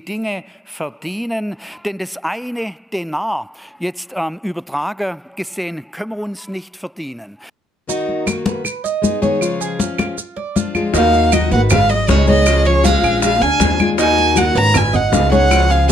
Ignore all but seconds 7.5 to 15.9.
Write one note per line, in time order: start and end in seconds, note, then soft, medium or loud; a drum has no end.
7.88 8.24 D#3 medium
7.88 8.25 A#3 medium
7.88 8.25 D#4 medium
7.88 8.26 D#4 medium
7.88 8.26 F#4 medium
7.88 high conga soft
7.88 maracas medium
8.09 high conga soft
8.26 8.63 D#3 soft
8.26 8.64 A#3 soft
8.26 8.63 D#4 medium
8.26 8.45 F#4 medium
8.26 8.65 F#4 medium
8.26 high conga medium
8.26 claves medium
8.26 maracas medium
8.45 8.83 B4 medium
8.45 high conga medium
8.45 maracas soft
8.64 muted steel-string acoustic guitar stroke medium
8.64 high conga soft
8.64 claves medium
8.64 maracas medium
8.84 9.21 D#5 medium
8.84 high conga soft
8.84 maracas medium
9.02 9.21 G#3 soft
9.02 9.21 B3 medium
9.02 9.21 D#4 soft
9.02 9.21 G#4 medium
9.02 high conga medium
9.02 maracas medium
9.22 9.40 D#3 soft
9.22 9.40 G#3 medium
9.22 9.41 B3 medium
9.22 9.41 D#4 medium
9.22 9.41 G#4 medium
9.22 9.59 C#5 medium
9.22 high conga medium
9.22 maracas soft
9.41 9.79 C#3 medium
9.41 9.78 F3 medium
9.41 9.79 G#3 medium
9.41 9.79 C#4 medium
9.41 9.79 F4 medium
9.41 high conga soft
9.41 claves medium
9.41 maracas medium
9.61 9.79 G#4 medium
9.61 high conga soft
9.61 maracas medium
9.79 10.17 F3 soft
9.79 10.17 G#3 medium
9.79 10.17 C#4 medium
9.79 9.97 F4 medium
9.79 10.17 F4 medium
9.79 high conga medium
9.79 maracas medium
9.98 10.36 F4 medium
9.98 high conga medium
9.98 claves medium
9.98 maracas soft
10.18 muted steel-string acoustic guitar stroke medium
10.18 high conga soft
10.18 maracas medium
10.36 10.55 D5 medium
10.36 high conga soft
10.56 10.74 F3 soft
10.56 10.74 G#3 medium
10.56 10.74 D4 soft
10.56 10.93 F4 medium
10.56 10.74 F4 medium
10.56 high conga medium
10.56 maracas medium
10.75 10.94 F3 soft
10.75 10.94 G#3 medium
10.75 10.94 D4 medium
10.75 10.93 F4 medium
10.75 high conga medium
10.75 claves medium
10.75 maracas soft
10.94 11.47 D#2 medium
10.94 11.31 D#3 medium
10.94 11.32 A#3 medium
10.94 11.31 A#3 medium
10.94 11.31 D#4 medium
10.94 11.32 D#4 medium
10.94 11.32 F#4 medium
10.94 11.34 F5 medium
10.94 high bongo medium
10.94 high conga soft
10.94 maracas medium
11.13 high bongo soft
11.13 high conga soft
11.13 maracas soft
11.32 11.69 D#3 medium
11.32 11.52 F#3 medium
11.32 11.70 A#3 medium
11.32 11.70 D#4 medium
11.32 11.51 F#4 medium
11.32 11.70 F#4 medium
11.32 11.52 D#5 medium
11.32 high bongo medium
11.32 high conga medium
11.32 claves medium
11.32 maracas medium
11.51 12.04 G#1 medium
11.51 11.58 A#3 medium
11.51 11.88 B4 medium
11.51 11.61 F#5 medium
11.51 high bongo soft
11.51 high conga soft
11.51 maracas soft
11.70 11.91 G#3 medium
11.70 11.91 F5 medium
11.70 muted steel-string acoustic guitar stroke medium
11.70 high bongo medium
11.70 high conga soft
11.70 low conga medium
11.70 claves medium
11.70 maracas medium
11.89 12.10 F#3 medium
11.89 12.10 D#5 medium
11.89 12.27 D#5 medium
11.89 high bongo soft
11.89 high conga soft
11.89 maracas soft
12.08 12.98 C#2 loud
12.08 12.27 G#3 medium
12.08 12.28 G#3 medium
12.08 12.27 B3 medium
12.08 12.26 D#4 medium
12.08 12.26 G#4 medium
12.08 12.28 C#5 medium
12.08 high bongo medium
12.08 low bongo medium
12.08 high conga medium
12.08 maracas medium
12.27 12.45 G#3 medium
12.27 12.64 G#3 medium
12.27 12.46 B3 medium
12.27 12.46 D#4 medium
12.27 12.46 G#4 medium
12.27 12.65 C#5 medium
12.27 12.68 D#5 loud
12.27 high conga medium
12.27 maracas soft
12.45 12.83 C#3 medium
12.45 12.83 F3 medium
12.45 12.84 G#3 medium
12.45 12.84 C#4 medium
12.45 12.84 F4 medium
12.45 high bongo medium
12.45 high conga soft
12.45 claves medium
12.45 maracas medium
12.65 12.86 F3 medium
12.65 12.84 G#4 medium
12.65 12.87 C#5 medium
12.65 high bongo soft
12.65 high conga soft
12.65 maracas soft
12.84 13.22 F3 medium
12.84 13.22 G#3 medium
12.84 13.23 G#3 medium
12.84 13.22 C#4 medium
12.84 13.03 F4 medium
12.84 13.22 F4 medium
12.84 13.22 F5 medium
12.84 high bongo medium
12.84 high conga medium
12.84 maracas medium
13.03 13.39 A#1 medium
13.03 13.41 G#4 medium
13.03 high bongo soft
13.03 high conga soft
13.03 claves medium
13.03 maracas soft
13.22 13.43 G#3 medium
13.22 13.43 F5 medium
13.22 muted steel-string acoustic guitar stroke medium
13.22 high bongo medium
13.22 high conga soft
13.22 maracas medium
13.41 13.59 D2 medium
13.41 13.80 D4 medium
13.41 13.60 F5 medium
13.41 13.80 G#5 loud
13.41 high conga soft
13.41 maracas soft
13.60 14.50 D#2 loud
13.60 13.79 F3 medium
13.60 13.79 G#3 medium
13.60 13.79 D4 medium
13.60 13.79 F4 medium
13.60 13.98 G#4 medium
13.60 high bongo medium
13.60 low bongo medium
13.60 high conga medium
13.60 maracas medium
13.79 13.98 G#3 medium
13.79 13.98 D4 medium
13.79 13.98 F4 medium
13.79 high bongo soft
13.79 high conga medium
13.79 claves medium
13.79 maracas soft
13.98 14.34 D#3 medium
13.98 14.35 A#3 medium
13.98 14.36 D#4 medium
13.98 14.38 D#4 medium
13.98 14.36 F#4 medium
13.98 14.39 G#5 loud
13.98 high bongo medium
13.98 high conga soft
13.98 maracas medium
14.17 high bongo soft
14.17 high conga soft
14.17 maracas soft
14.35 14.73 D#3 medium
14.35 14.74 A#3 medium
14.35 14.57 A#3 medium
14.35 14.74 D#4 medium
14.35 14.55 F#4 medium
14.35 14.74 F#4 medium
14.35 14.59 F#5 medium
14.35 high bongo medium
14.35 high conga medium
14.35 claves medium
14.35 maracas medium
14.55 15.09 G#1 medium
14.55 14.76 C#4 medium
14.55 14.93 B4 medium
14.55 14.79 A#5 loud
14.55 high bongo soft
14.55 high conga soft
14.55 maracas soft
14.74 14.94 B3 medium
14.74 14.97 G#5 medium
14.74 muted steel-string acoustic guitar stroke medium
14.74 high bongo medium
14.74 high conga soft
14.74 low conga medium
14.74 claves medium
14.74 maracas medium
14.93 15.13 A#3 medium
14.93 15.30 D#5 medium
14.93 15.15 F#5 medium
14.93 high bongo soft
14.93 high conga soft
14.93 low conga medium
14.93 maracas soft
15.12 15.91 C#2 loud
15.12 15.31 G#3 medium
15.12 15.32 G#3 medium
15.12 15.31 B3 medium
15.12 15.31 D#4 medium
15.12 15.30 G#4 medium
15.12 15.32 F5 medium
15.12 high bongo medium
15.12 low bongo medium
15.12 high conga medium
15.12 maracas medium
15.32 15.50 G#3 medium
15.32 15.51 B3 medium
15.32 15.71 C#4 medium
15.32 15.50 D#4 medium
15.32 15.50 G#4 medium
15.32 15.69 C#5 medium
15.32 15.72 F#5 loud
15.32 high conga medium
15.32 maracas soft
15.51 15.88 C#3 medium
15.51 15.88 F3 medium
15.51 15.88 G#3 medium
15.51 15.88 C#4 medium
15.51 15.89 F4 medium
15.51 high bongo medium
15.51 high conga soft
15.51 claves medium
15.51 maracas medium
15.70 15.89 G#3 medium
15.70 15.88 G#4 medium
15.70 15.89 F5 medium
15.70 high bongo soft
15.70 high conga soft
15.70 maracas soft